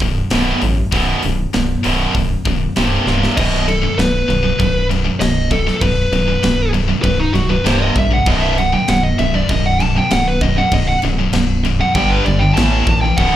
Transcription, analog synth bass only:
0.01 0.22 B0 loud
0.31 0.53 B0 medium
0.62 0.84 A1 medium
0.93 1.14 B0 medium
1.25 1.46 B0 medium
1.55 1.76 B0 medium
1.85 2.07 B0 medium
2.15 2.36 B0 medium
2.46 2.67 B0 medium
2.77 2.98 C1 medium
3.07 3.28 C1 medium
3.38 3.87 B0 loud
3.98 4.23 B0 medium
4.29 4.54 B0 medium
4.60 5.09 B0 medium
5.21 5.71 B0 loud
5.81 6.06 B0 medium
6.12 6.37 B0 medium
6.44 6.93 B0 medium
7.04 7.29 B0 loud
7.34 7.59 B0 medium
7.65 7.90 C1 loud
7.95 8.21 A#1 medium
8.26 8.76 B0 loud
8.89 9.13 B0 medium
9.19 9.44 B0 medium
9.50 10.00 B0 medium
10.12 10.61 B0 medium
10.72 10.97 B0 loud
11.03 11.28 B0 medium
11.33 11.83 B0 medium
11.95 12.20 G1 loud
12.27 12.52 G1 loud
12.58 12.82 A1 medium
12.87 13.12 A#1 medium
13.18 13.36 B0 medium

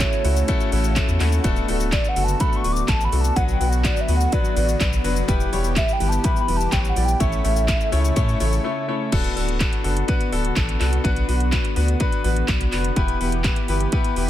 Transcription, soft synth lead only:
0.00 0.84 C#5 medium
1.92 2.10 D5 medium
2.08 2.25 F#5 loud
2.24 2.42 A5 loud
2.40 2.58 B5 loud
2.56 2.74 C#6 loud
2.72 2.90 D6 loud
2.88 3.06 A5 loud
3.04 3.22 B5 loud
3.21 3.36 A5 loud
3.36 3.43 F#5 loud
3.52 3.70 G5 medium
3.69 3.86 F#5 medium
3.85 4.02 D5 medium
4.01 4.16 E5 medium
4.17 4.34 F#5 medium
4.33 5.05 D5 medium
5.77 5.94 E5 loud
5.93 6.10 G5 loud
6.09 6.26 A5 loud
6.25 6.40 B5 loud
6.41 6.58 B5 loud
6.57 6.72 A5 loud
6.72 6.80 G5 loud
6.89 7.06 F#5 loud
7.05 7.22 G5 loud
7.20 8.88 E5 loud

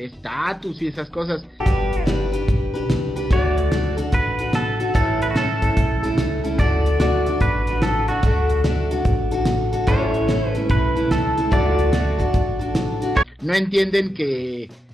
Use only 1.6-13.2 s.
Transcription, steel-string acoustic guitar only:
1.65 2.04 G3 medium
1.65 2.06 D4 medium
1.65 2.06 G4 medium
1.65 2.06 B4 medium
2.05 2.33 G3 medium
2.05 2.33 D4 medium
2.05 2.32 G4 medium
2.05 2.31 B4 medium
2.32 2.74 D4 soft
2.32 2.74 G4 medium
2.32 2.72 B4 medium
2.74 3.16 D4 soft
2.74 3.15 G4 medium
2.74 3.15 B4 medium
3.16 3.30 D4 soft
3.16 3.31 G4 medium
3.16 3.30 B4 medium
3.31 3.72 D3 medium
3.31 3.71 A3 medium
3.31 3.70 D4 medium
3.31 3.71 F#4 medium
3.31 3.73 A4 medium
3.71 3.98 A3 medium
3.71 3.98 D4 medium
3.71 3.97 F#4 medium
3.71 3.96 A4 medium
3.97 4.40 D4 soft
3.97 4.39 F#4 soft
3.97 4.39 A4 soft
4.39 4.80 D4 soft
4.39 4.79 F#4 soft
4.39 4.80 A4 medium
4.80 4.94 D4 soft
4.80 4.94 F#4 medium
4.80 4.94 A4 soft
4.94 5.35 A2 medium
4.94 5.35 E3 medium
4.94 5.34 A3 medium
4.94 5.34 C#4 medium
4.94 5.35 E4 medium
4.94 5.36 A4 medium
5.34 5.62 A3 medium
5.34 5.62 C#4 medium
5.34 5.61 E4 medium
5.34 5.61 A4 medium
5.62 6.05 A3 soft
5.62 6.03 C#4 soft
5.62 6.03 E4 soft
5.62 6.03 A4 soft
6.03 6.45 A3 soft
6.03 6.44 C#4 soft
6.03 6.43 E4 soft
6.03 6.43 A4 medium
6.44 6.59 A3 soft
6.44 6.59 C#4 medium
6.44 6.59 E4 medium
6.44 6.59 A4 medium
6.59 7.00 D3 medium
6.59 6.99 A3 medium
6.59 6.99 D4 medium
6.59 7.00 F#4 medium
6.59 7.01 A4 medium
7.00 7.26 A3 medium
7.00 7.27 D4 medium
7.00 7.26 F#4 medium
7.00 7.25 A4 medium
7.26 7.69 D4 soft
7.26 7.68 F#4 soft
7.26 7.68 A4 medium
7.68 8.10 D4 soft
7.68 8.09 F#4 soft
7.68 8.09 A4 medium
8.09 8.23 D4 soft
8.09 8.24 F#4 soft
8.09 8.23 A4 medium
8.24 8.65 D3 medium
8.24 8.63 A3 medium
8.24 8.63 D4 medium
8.24 8.64 F#4 medium
8.24 8.66 A4 medium
8.64 8.91 A3 medium
8.64 8.91 D4 medium
8.64 8.91 F#4 medium
8.64 8.90 A4 medium
8.91 9.33 D4 soft
8.91 9.32 F#4 soft
8.91 9.31 A4 medium
9.32 9.73 D4 soft
9.32 9.72 F#4 medium
9.32 9.72 A4 medium
9.72 9.88 D4 soft
9.72 9.88 F#4 medium
9.72 9.87 A4 medium
9.87 10.29 A2 medium
9.87 10.29 E3 medium
9.87 10.27 A3 medium
9.87 10.27 C#4 medium
9.87 10.28 E4 medium
9.87 10.29 A4 medium
10.27 10.55 A3 soft
10.27 10.55 C#4 medium
10.27 10.55 E4 medium
10.27 10.54 A4 medium
10.55 10.97 A3 soft
10.55 10.96 C#4 soft
10.55 10.95 E4 soft
10.55 10.95 A4 soft
10.96 11.38 A3 soft
10.96 11.37 C#4 soft
10.96 11.36 E4 soft
10.96 11.37 A4 medium
11.37 11.50 A3 soft
11.37 11.51 C#4 soft
11.37 11.51 E4 medium
11.37 11.51 A4 soft
11.51 11.93 D3 medium
11.51 11.91 A3 medium
11.51 11.92 D4 medium
11.51 11.92 F#4 medium
11.51 11.93 A4 medium
11.92 12.19 A3 medium
11.92 12.20 D4 medium
11.92 12.19 F#4 medium
11.92 12.17 A4 medium
12.19 12.60 D4 soft
12.19 12.59 F#4 soft
12.19 12.58 A4 medium
12.59 13.02 D4 soft
12.59 13.01 F#4 soft
12.59 12.99 A4 medium
13.01 13.14 D4 soft
13.01 13.14 F#4 medium
13.01 13.15 A4 medium
13.15 13.24 D3 medium
13.15 13.24 A3 medium
13.15 13.24 D4 medium
13.15 13.24 F#4 medium
13.15 13.24 A4 medium

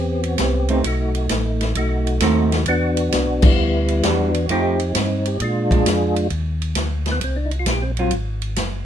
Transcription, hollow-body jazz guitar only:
0.69 0.82 A3 medium
0.69 0.83 C4 medium
0.69 0.83 D#4 medium
2.22 2.49 A3 medium
2.22 2.49 C4 medium
2.22 2.50 D#4 medium
4.03 4.31 E3 medium
4.03 4.31 G3 medium
4.03 4.31 D4 medium
4.03 4.31 F#4 medium
4.50 4.77 F3 medium
4.50 4.77 A3 medium
4.50 4.77 D#4 medium
4.50 4.77 G4 medium
5.71 5.84 F3 medium
5.71 5.84 G#3 medium
5.71 5.84 D4 medium
7.99 8.12 F#3 medium
7.99 8.12 C4 medium
7.99 8.12 F4 medium

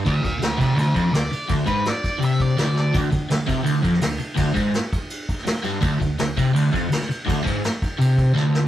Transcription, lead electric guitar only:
0.07 0.23 D5 loud
0.07 0.24 F5 loud
0.24 0.41 D5 medium
0.24 0.42 F5 medium
0.44 0.59 F#4 medium
0.44 0.60 D5 medium
0.61 0.77 F#4 medium
0.61 0.78 D5 medium
0.79 0.95 A4 medium
0.79 0.96 C5 loud
0.97 1.13 A4 medium
0.97 1.13 C5 medium
1.14 1.49 D5 loud
1.67 1.85 B4 medium
1.89 2.23 D5 loud
2.25 2.42 E5 loud
2.42 2.76 D5 loud
2.80 2.95 D5 loud

